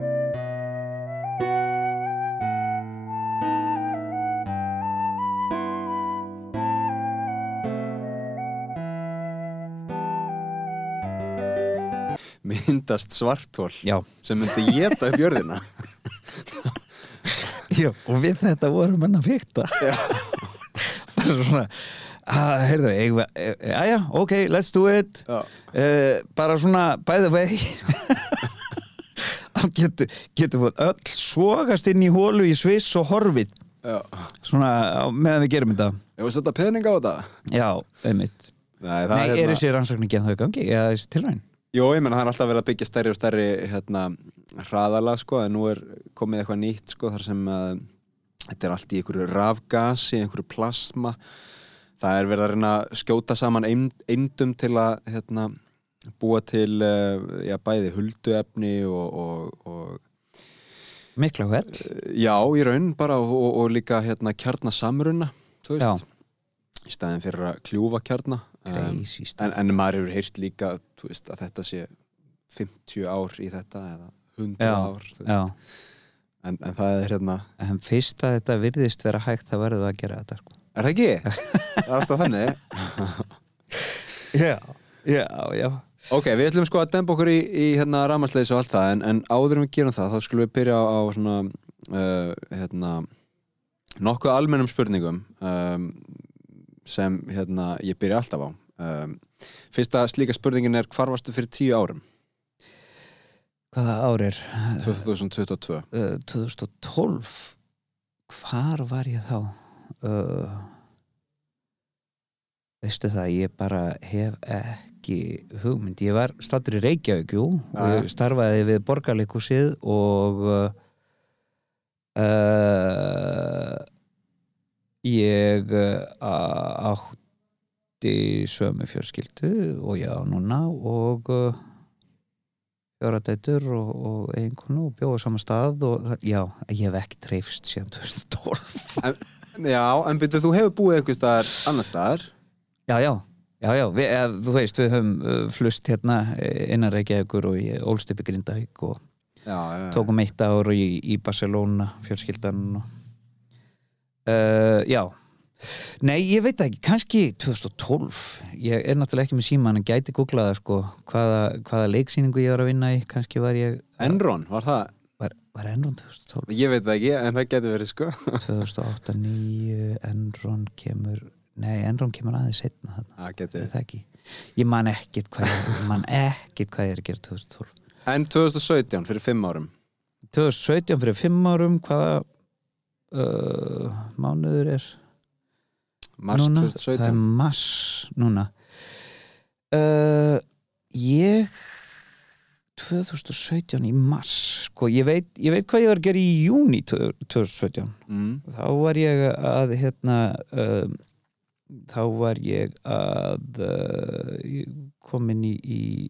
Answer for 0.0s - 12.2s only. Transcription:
0.00 0.31 C3 soft
0.00 0.31 A#3 soft
0.00 0.32 E4 soft
0.00 0.36 D5 medium
0.34 2.38 B2 medium
0.34 1.08 D#5 medium
1.07 1.25 E5 medium
1.24 1.39 G5 medium
1.38 2.38 B3 soft
1.38 2.39 F#4 medium
1.38 2.08 F#5 medium
2.06 2.42 G5 medium
2.40 4.44 A2 medium
2.40 2.78 F#5 medium
3.07 3.78 A5 medium
3.41 4.43 B3 soft
3.41 4.44 D#4 medium
3.76 3.95 G5 medium
3.94 4.13 E5 medium
4.12 4.46 F#5 medium
4.46 6.49 G2 medium
4.46 4.83 G5 medium
4.82 5.20 A5 medium
5.18 5.54 B5 medium
5.51 6.50 B3 soft
5.51 6.50 E4 medium
5.51 5.88 C6 medium
5.87 6.21 B5 medium
6.54 7.60 A2 medium
6.54 7.59 C4 soft
6.54 7.59 E4 soft
6.54 6.90 A5 medium
6.89 7.29 G5 medium
7.28 7.67 F#5 medium
7.64 8.73 B2 medium
7.64 8.72 A3 soft
7.64 8.72 C4 soft
7.64 8.01 E5 medium
8.01 8.39 D#5 medium
8.38 8.68 F#5 medium
8.68 8.77 F#5 soft
8.76 10.99 E3 soft
8.76 9.64 E5 medium
9.89 10.99 G3 soft
9.89 10.99 B3 soft
9.89 10.30 A5 medium
10.28 10.68 G5 medium
10.67 11.07 F#5 medium
11.02 12.16 G2 medium
11.02 11.42 E5 medium
11.20 11.49 G3 soft
11.38 11.67 B3 soft
11.38 11.80 D5 medium
11.56 11.85 G4 soft
11.74 12.03 G3 soft
11.74 12.16 G5 medium
11.92 12.16 B3 soft
12.09 12.16 D3 soft

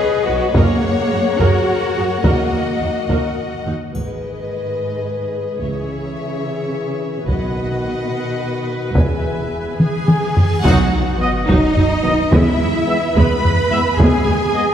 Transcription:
0.00 0.26 G#4 medium
0.00 0.52 B4 medium
0.00 0.51 C#5 medium
0.00 0.54 D#5 medium
0.25 0.35 B1 soft
0.25 0.34 D#4 soft
0.25 0.54 F#4 medium
0.25 0.34 B4 medium
0.52 0.62 F#2 medium
0.52 1.37 A#3 medium
0.52 2.06 G#4 medium
0.52 0.81 G#4 medium
0.52 0.81 A#4 medium
0.52 2.06 C#5 medium
0.52 1.39 C#5 medium
0.52 2.22 C#5 medium
0.52 3.71 F#5 medium
0.52 taiko medium
0.82 0.91 F#2 soft
0.82 0.90 G#4 soft
1.09 1.20 F#2 soft
1.09 1.17 F#4 soft
1.09 1.17 G#4 soft
1.38 1.48 F#2 medium
1.38 2.24 F#4 medium
1.38 1.65 G#4 medium
1.38 1.65 A#4 medium
1.38 2.24 A#4 medium
1.38 taiko medium
1.96 2.04 F#2 soft
1.96 2.04 F#4 soft
1.96 2.04 G#4 soft
2.23 2.32 D#2 soft
2.23 3.08 A#3 medium
2.23 3.49 F#4 medium
2.23 2.50 F#4 medium
2.23 3.66 F#4 soft
2.23 2.50 A#4 medium
2.23 3.63 D#5 soft
2.23 3.72 D#5 medium
2.23 taiko medium
2.51 2.61 D#2 soft
2.51 2.59 F#4 soft
2.81 2.90 D#2 soft
2.81 2.89 D#4 soft
2.81 2.89 F#4 soft
3.09 3.17 D#2 soft
3.09 3.36 F#4 soft
3.09 3.36 A#4 soft
3.09 taiko medium
3.66 3.74 D#2 soft
3.66 3.74 D#4 soft
3.66 3.74 F#4 soft
3.93 4.47 G#1 soft
3.93 5.58 G#2 soft
3.93 5.57 D#3 soft
3.93 7.24 G#4 soft
3.93 5.57 B4 soft
3.93 5.58 B4 soft
3.93 5.57 D#5 soft
3.93 taiko soft
3.93 triangle soft
5.61 6.13 C#2 soft
5.61 7.28 C#3 soft
5.61 7.24 E3 soft
5.61 7.24 G#4 soft
5.61 7.23 C#5 soft
5.61 7.24 E5 soft
7.25 7.79 B1 soft
7.25 8.91 B2 medium
7.25 8.94 D#3 soft
7.25 8.90 F#4 soft
7.25 10.40 B4 medium
7.25 8.91 D#5 medium
7.25 8.92 F#5 soft
7.25 taiko medium
8.94 9.47 E1 soft
8.94 9.78 E2 soft
8.94 10.33 E3 soft
8.94 10.33 G#4 soft
8.94 9.76 E5 soft
8.94 9.76 G#5 soft
8.94 taiko medium
8.94 cymbal swell soft
9.79 10.60 G#4 medium
9.79 10.61 G#5 medium
9.79 taiko mid medium
10.08 taiko mid medium
10.37 taiko low medium
10.63 10.91 B1 medium
10.63 10.90 F#3 medium
10.63 10.90 D#4 medium
10.63 11.44 F#4 medium
10.63 11.44 F#5 medium
10.63 taiko medium
10.63 sub drop medium
10.92 11.00 B1 medium
10.92 11.00 F#3 soft
10.92 11.00 D#4 soft
11.18 11.29 F#3 medium
11.18 11.29 B3 medium
11.18 11.30 D#5 medium
11.47 11.57 B1 medium
11.47 11.74 F#3 medium
11.47 11.73 D#4 medium
11.47 12.32 D#4 medium
11.47 12.30 D#5 medium
11.47 12.32 D#5 medium
11.47 taiko medium
11.76 11.85 B1 soft
11.76 11.84 F#3 medium
11.76 11.84 D#4 medium
11.76 taiko low medium
12.03 12.12 B1 medium
12.03 12.12 D#3 medium
12.03 12.13 F#3 medium
12.03 12.13 B3 medium
12.03 12.12 B3 medium
12.03 12.14 D#5 medium
12.31 12.40 E2 medium
12.31 12.57 G#3 medium
12.31 12.57 B3 medium
12.31 13.15 E4 medium
12.31 13.14 E5 medium
12.31 13.16 E5 medium
12.31 taiko loud
12.59 12.68 E2 soft
12.59 12.67 G#3 soft
12.59 12.67 B3 soft
12.87 12.97 G#3 medium
12.87 12.97 B3 medium
12.87 12.98 E5 medium
13.15 13.23 E2 medium
13.15 13.41 G#3 medium
13.15 13.42 B3 medium
13.15 13.97 B4 medium
13.15 13.98 B5 medium
13.15 13.99 B5 medium
13.15 taiko medium
13.43 13.51 E2 soft
13.43 13.52 G#3 medium
13.43 13.52 B3 medium
13.43 taiko low medium
13.70 13.79 E2 soft
13.70 13.79 E3 medium
13.70 13.81 G#3 medium
13.70 13.79 G#3 medium
13.70 13.81 B3 medium
13.70 13.80 E5 medium
13.98 14.06 D#2 medium
13.98 14.25 G#3 medium
13.98 14.25 B3 medium
13.98 14.74 G#4 medium
13.98 14.74 G#5 medium
13.98 taiko medium
14.26 14.34 D#2 medium
14.26 14.34 G#3 medium
14.26 14.34 B3 medium
14.54 14.64 G#3 medium
14.54 14.64 B3 medium
14.54 14.64 D#5 medium

